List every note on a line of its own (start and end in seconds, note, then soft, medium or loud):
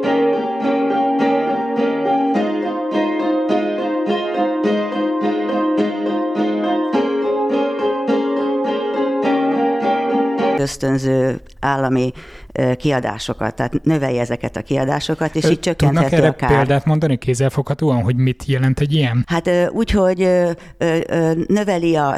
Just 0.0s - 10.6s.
0.03 0.32 D#3 medium
0.03 0.32 A#3 medium
0.03 0.33 C#4 medium
0.03 0.32 G4 medium
0.33 0.62 C#4 soft
0.33 0.61 G4 medium
0.37 0.61 A#3 soft
0.60 0.89 D#3 medium
0.60 0.90 A#3 medium
0.60 0.91 C#4 medium
0.64 0.89 G4 medium
0.90 1.19 A#3 soft
0.90 1.19 C#4 soft
0.90 1.19 G4 medium
1.19 1.47 D#3 medium
1.19 1.48 A#3 medium
1.19 1.48 C#4 medium
1.19 1.46 G4 medium
1.47 1.77 C#4 soft
1.47 1.76 G4 soft
1.51 1.76 A#3 soft
1.76 2.05 D#3 medium
1.76 2.06 A#3 medium
1.76 2.06 C#4 medium
1.76 2.04 G4 medium
2.05 2.34 A#3 soft
2.05 2.35 C#4 soft
2.05 2.34 G4 soft
2.34 2.63 G#3 medium
2.34 2.63 D#4 medium
2.34 2.64 F4 medium
2.34 2.61 C5 medium
2.62 2.91 D#4 soft
2.62 2.92 F4 medium
2.62 2.91 C5 soft
2.91 3.20 G#3 medium
2.91 3.21 D#4 medium
2.91 3.21 F4 medium
2.91 3.18 C5 medium
3.19 3.50 F4 soft
3.19 3.48 C5 medium
3.24 3.49 D#4 soft
3.49 3.78 G#3 medium
3.49 3.78 D#4 medium
3.49 3.79 F4 medium
3.49 3.77 C5 medium
3.78 4.06 D#4 soft
3.78 4.08 F4 soft
3.78 4.07 C5 medium
4.06 4.35 G#3 medium
4.06 4.36 D#4 medium
4.06 4.35 F4 medium
4.10 4.33 C5 medium
4.34 4.64 F4 medium
4.34 4.63 C5 medium
4.38 4.64 D#4 soft
4.64 4.92 G#3 medium
4.64 4.93 D#4 medium
4.64 4.93 F4 medium
4.64 4.91 C5 medium
4.92 5.21 D#4 soft
4.92 5.22 F4 soft
4.92 5.21 C5 medium
5.21 5.50 G#3 medium
5.21 5.51 D#4 medium
5.21 5.50 F4 medium
5.25 5.47 C5 medium
5.49 5.77 D#4 soft
5.49 5.78 F4 soft
5.49 5.78 C5 medium
5.77 6.07 G#3 medium
5.77 6.07 D#4 medium
5.77 6.07 F4 medium
5.77 6.05 C5 medium
6.06 6.37 F4 medium
6.06 6.35 C5 medium
6.10 6.35 D#4 soft
6.35 6.64 G#3 medium
6.35 6.65 D#4 medium
6.35 6.64 F4 medium
6.35 6.62 C5 medium
6.64 6.94 F4 soft
6.64 6.93 C5 medium
6.68 6.93 D#4 soft
6.93 7.22 A#3 medium
6.93 7.22 C#4 medium
6.93 7.23 G#4 medium
6.93 7.21 C5 medium
7.22 7.50 C#4 soft
7.22 7.51 G#4 medium
7.22 7.51 C5 medium
7.49 7.79 A#3 medium
7.49 7.80 C#4 medium
7.49 7.80 G#4 medium
7.53 7.78 C5 medium
7.79 8.08 C#4 soft
7.79 8.08 G#4 medium
7.79 8.08 C5 medium
8.07 8.37 A#3 medium
8.07 8.37 C#4 medium
8.07 8.37 G#4 medium
8.07 8.35 C5 medium
8.36 8.64 C#4 soft
8.36 8.66 G#4 medium
8.36 8.65 C5 medium
8.64 8.94 A#3 medium
8.64 8.95 C#4 medium
8.64 8.95 G#4 medium
8.68 8.92 C5 medium
8.94 9.23 C#4 soft
8.94 9.24 G#4 soft
8.94 9.23 C5 medium
9.22 9.52 D#3 medium
9.22 9.52 A#3 medium
9.22 9.52 C#4 medium
9.22 9.50 G4 medium
9.51 9.81 A#3 soft
9.51 9.81 C#4 soft
9.51 9.80 G4 medium
9.80 10.09 D#3 medium
9.80 10.10 A#3 medium
9.80 10.10 C#4 medium
9.84 10.08 G4 medium
10.09 10.38 C#4 medium
10.09 10.38 G4 medium
10.14 10.37 A#3 soft
10.38 10.58 D#3 medium
10.38 10.58 A#3 medium
10.38 10.58 C#4 medium
10.38 10.58 G4 medium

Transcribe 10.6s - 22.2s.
ösztönző állami kiadásokat, tehát növelje ezeket a kiadásokat, és így csökkentheti Tudnak erre a kár. példát mondani kézzelfoghatóan, hogy mit jelent egy ilyen? Hát úgy, hogy növeli a